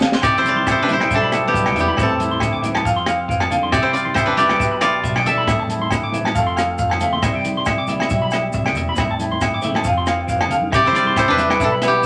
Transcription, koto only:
Already playing: C4 D4 E4 A4
0.23 G4 D5
0.38 E4 C5
0.48 F4 D5
0.71 E4 C5
0.82 D4 B4
0.91 E4 C5
1.14 D4 A4
1.48 B3 G4
1.80 B3 G4
2.01 C4 A4
3.72 G4 D5
3.82 E4 C5
3.93 F4 D5
4.14 E4 C5
4.26 D4 B4
4.37 G4 D5
4.81 F4 D5
5.26 A4 E5
10.74 G4 D5
10.86 E4 C5
10.95 F4 D5
11.17 E4 C5
11.28 D4 B4
11.61 D4 A4
11.84 B3 G4

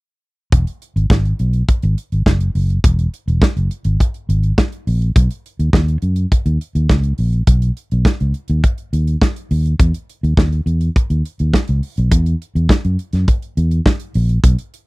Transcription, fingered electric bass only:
0.52 E1
0.96 G#1
1.10 G#1
1.40 B1
1.83 G#1
2.12 G#1
2.26 F#1
2.55 F#1
2.84 E1
3.28 E1
3.57 F#1
3.85 G#1
4.29 G#1
4.87 A#1
5.16 B1
5.59 D#2
5.73 D#2
6.03 F#2
6.46 D#2
6.75 D#2
6.90 C#2
7.19 A#1
7.47 B1
7.92 B1
8.21 C#2
8.50 D#2
8.93 D#2
9.51 D#2
9.80 E2
10.23 D#2
10.37 D#2
10.66 E2
11.10 D#2
11.40 D#2
11.69 C#2
11.98 B1
12.11 E2
12.55 E2
12.85 F#2
13.13 F#2
13.57 E2
14.15 A#1
14.44 B1

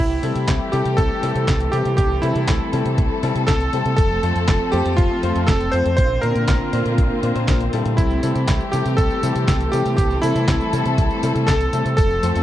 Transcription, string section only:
0.00 E3 A3 C4 G4
1.98 A4
3.98 F3
5.98 D3 A#3 F4
7.98 E3 A3 G4
9.98 A4
11.98 F3 C4 A4

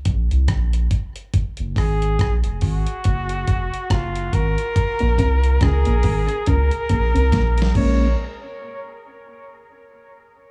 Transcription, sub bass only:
0.06 A#1
0.31 C2
0.49 A#1
1.59 F#1
1.77 G#1
2.20 A#1
2.45 F1
2.63 G#1
3.06 F#1
3.48 F1
3.91 F#1
4.34 G#1
5.02 A#1
5.19 C2
5.62 C#2
5.87 A#1
6.05 G#1
6.48 C#2
6.91 A#1
7.15 C2
7.33 A#1
7.76 A#1

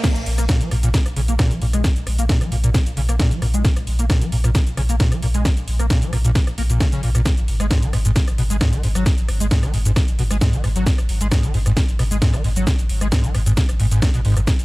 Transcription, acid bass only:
0.04 A#2
0.38 A#3
0.49 A#2
0.61 F3
0.71 A#2
0.83 A#2
0.94 B2
1.17 C#3
1.28 A#3
1.39 A#2
1.51 F3
1.62 A#2
1.74 G#3
1.84 A#2
2.19 A#3
2.29 A#2
2.41 F3
2.52 A#2
2.64 A#2
2.74 B2
2.97 C#3
3.09 A#3
3.19 A#2
3.31 F3
3.42 A#2
3.54 G#3
3.65 A#2
3.99 A#3
4.10 A#2
4.22 F3
4.32 A#2
4.44 A#2
4.55 B2
4.77 C#3
4.89 A#3
5.00 A#2
5.12 F3
5.23 A#2
5.34 G#3
5.45 A#2
5.79 A#3
5.90 A#2
6.02 F3
6.13 A#2
6.25 A#2
6.35 B2
6.58 A#3
6.70 A#2
6.80 C#3
6.92 C#3
7.03 A#2
7.15 A#2
7.26 G#2
7.60 G#3
7.71 G#2
7.83 D#3
7.93 G#2
8.05 G#2
8.16 A#2
8.38 B2
8.50 G#3
8.61 G#2
8.73 D#3
8.83 G#2
8.95 F#3
9.06 G#2
9.40 G#3
9.51 G#2
9.63 D#3
9.74 G#2
9.86 G#2
9.96 A#2
10.19 B2
10.31 G#3
10.41 G#2
10.53 D#3
10.64 G#2
10.76 F#3
10.86 G#2
11.21 G#3
11.32 G#2
11.43 D#3
11.54 G#2
11.66 G#2
11.77 A#2
11.99 B2
12.11 G#3
12.22 G#2
12.34 D#3
12.44 G#2
12.56 F#3
12.67 G#2
13.01 G#3
13.12 G#2
13.24 D#3
13.35 G#2
13.46 G#2
13.57 A#2
13.80 G#2
13.91 G#2
14.02 F#2
14.14 B2
14.25 G#2
14.37 F#2
14.47 A#2

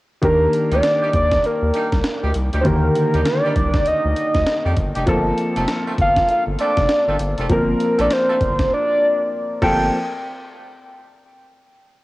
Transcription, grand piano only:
0.21 D#3 A#3 D4 G4
2.63 D3 D#3 A#3 G4
5.06 F3 A#3 C4 A4
7.49 F3 A#3 C4 A#4
9.62 F3 A#3 C4 A4

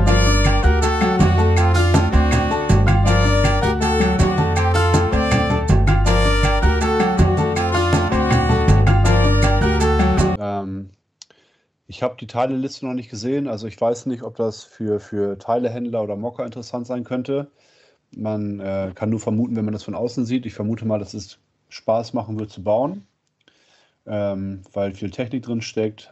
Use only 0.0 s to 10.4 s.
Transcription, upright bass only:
Already playing: G1
0.64 D2
1.20 F2
2.13 D2
2.70 G1
3.63 D2
4.20 F2
5.12 D2
5.69 G1
6.63 D2
7.19 F2
8.12 D2
8.68 G1
9.61 D2
10.17 F2

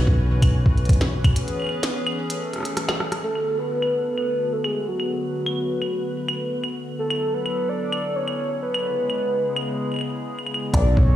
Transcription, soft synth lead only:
3.24 A4
3.59 B4
4.17 B4
4.53 A4
4.65 G#4
4.88 F#4
6.99 A4
7.34 B4
7.69 D5
8.16 C#5
8.63 B4
10.74 D5
10.97 C#5

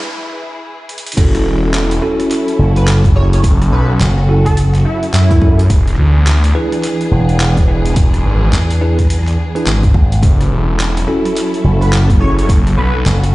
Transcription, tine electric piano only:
1.17 C#4 E4 F#4 A4
2.02 C#4 E4 F#4 A4
3.16 C#4 E4 F#4 G#4
4.29 C#4 E4 F#4 A4
5.41 C#4 E4 F#4 A4
6.55 D4 E4 G#4 B4
7.68 D4 E4 G#4 B4
8.81 D4 E4 G#4 B4
9.55 D4 E4 G#4 B4
11.08 C#4 E4 F#4 A4
12.21 C#4 E4 F#4 G#4

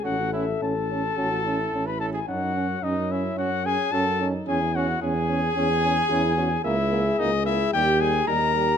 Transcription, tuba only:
0.04 A1
0.61 A1
1.17 A1
1.73 A1
2.28 F#2
2.83 F#2
3.37 F#2
3.92 F#2
4.47 E2
5.01 E2
5.55 E2
6.10 E2
6.64 C#2
7.19 C#2
7.73 D#2
8.27 D#2

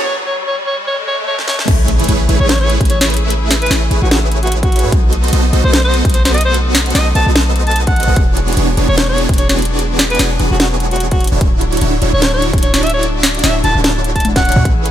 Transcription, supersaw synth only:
1.68 A3 E4 G#4 B4 C#5
2.08 A3 E4 G#4 B4 C#5
2.29 A3 E4 G#4 B4 C#5
2.40 A3 E4 G#4 B4 C#5
2.80 A3 E4 G#4 B4 E5
3.71 A3 E4 G#4 B4 C#5
3.91 A3 E4 G#4 B4 C#5
4.02 A3 E4 G#4 B4 C#5
4.83 A3 E4 G#4 B4 C#5
4.92 B3 F#4 A4 C5 D#5
5.33 B3 F#4 A4 C5 D#5
5.53 B3 F#4 A4 C5 D#5
5.64 B3 F#4 A4 C5 D#5
6.05 B3 F#4 A4 C5 F#5
6.95 B3 F#4 A4 C5 D#5
7.15 B3 F#4 A4 C5 D#5
7.26 B3 F#4 A4 C5 D#5
8.07 B3 F#4 A4 C5 D#5
8.16 E3 B3 D4 F#4 G#4 C#5
8.57 E3 B3 D4 F#4 G#4 C#5
8.77 E3 B3 D4 F#4 G#4 C#5
8.89 E3 B3 D4 F#4 G#4 C#5
9.29 E3 B3 D4 F#4 G#4 D5
10.19 E3 B3 D4 F#4 G#4 C#5
10.39 E3 B3 D4 F#4 G#4 B4
10.50 E3 B3 D4 F#4 G#4 C#5
11.32 D3 D4 E4 F#4 C#5
11.41 D3 D4 E4 F#4 C#5
11.81 D3 D4 E4 F#4 C#5
12.02 D3 D4 E4 F#4 C#5
12.13 D3 D4 E4 F#4 C#5
12.53 D3 D4 E4 F#4 D5
13.43 D3 D4 E4 F#4 C#5
13.64 D3 D4 E4 F#4 B4
13.75 D3 D4 E4 F#4 C#5
14.56 D3 D4 E4 F#4 C#5
14.65 A3 E4 G#4 B4 C#5

